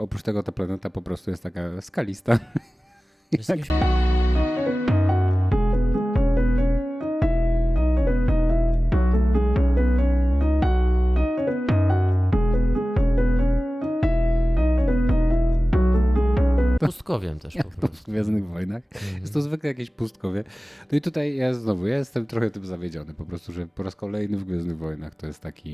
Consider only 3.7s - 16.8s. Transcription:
Already playing: D#3 B3 F#4
3.81 B1 F#4 F#5
4.35 D#4 D#5
4.57 C#4 C#5
4.66 B3 B4
4.88 F#2 D#4 D#5
5.09 F#4 F#5
5.52 E1 G#3 G#4
5.73 B3 B4
5.94 G#3 G#4
6.15 E1 C#4 C#5
6.37 B3 B4
6.58 C#4 C#5
7.01 D#4 D#5
7.22 E1 E4 E5
7.76 B1 D#4 D#5
7.97 C#4 C#5
8.02 E1
8.07 B3 B4
8.28 E1 D#4 D#5
8.49 E4 E5
8.92 B1 F#3 F#4
9.13 A3 A4
9.34 G#3 G#4
9.56 B1 C#4 C#5
9.77 B3 B4
9.98 C#4 C#5
10.31 C#2
10.41 D#4 D#5
10.62 B1 F#4 F#5
11.16 D#4 D#5
11.37 C#4 C#5
11.47 B3 B4
11.68 F#2 D#4 D#5
11.90 F#4 F#5
12.32 E1 G#3 G#4
12.54 B3 B4
12.75 G#3 G#4
12.96 E1 C#4 C#5
13.18 B3 B4
13.39 C#4 C#5
13.82 D#4 D#5
14.03 E1 E4 E5
14.57 B1 D#4 D#5
14.78 C#4 C#5
14.83 E1
14.88 B3 B4
15.09 E1 D#4 D#5
15.30 E4 E5
15.73 B1 F#3 F#4
15.94 A3 A4
16.15 G#3 G#4
16.37 B1 C#4 C#5
16.58 B3 B4

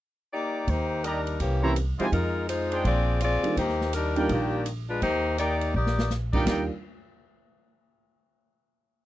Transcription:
0.33 A#3 D#4 G4 D5
0.68 D#2 A#3 D#4 G4 C5, kick, ride
1.04 G3 D4 D#4 G4 A#4 D5 D#5 A#5, hi-hat pedal, ride
1.27 ride
1.40 C2 E3 A#3 C#4 G4, kick, ride
1.62 E3 A#3 C4 C#4 E4 G4 C5 C#5 A#5
1.76 hi-hat pedal, ride
1.99 F3 G#3 A#3 C4 D#4 E4 F4 G4 C5 D#5 G#5, muted upright bass stroke, ride
2.12 F2 G#3 D#4 F4 A#4, kick, ride
2.49 G#3 D#4 F4 C5, hi-hat pedal, ride
2.71 D4 G#4 C5 G5, ride
2.84 A#1 C4 F4 G#4 D5, kick, ride
3.20 C4 F4 G#4 D5, hi-hat pedal, ride
3.42 D#3 G3 A#3 D4 F4, muted upright bass stroke, ride
3.57 D#2 A#3 D#4 G4 C5, kick, ride
3.69 snare
3.81 snare
3.93 G3 D4 D#4 A#4, hi-hat pedal, ride
4.16 D#3 G3 A#3 D4 F4 A#4 D5 G5, ride
4.29 A#1 D#3 A#3 D4 G4, kick, ride
4.66 hi-hat pedal, ride
4.90 G#3 D4 F4 B4
5.02 D#2 A#3 D#4 G4 C5, kick, ride
5.38 A#3 D#4 G4 A#4 D5 G5, hi-hat pedal, ride
5.61 ride
5.74 A#1 A#3 G4 D5 D#5
5.87 snare
5.99 snare
6.10 snare, hi-hat pedal
6.33 D#3 G3 A#3 D4 D#4 F4 A#4 D5 G5, kick, crash
6.46 D#2 D#3 G3 A#3 D4 D#4 F4 A#4 D5 G5, snare, ride bell

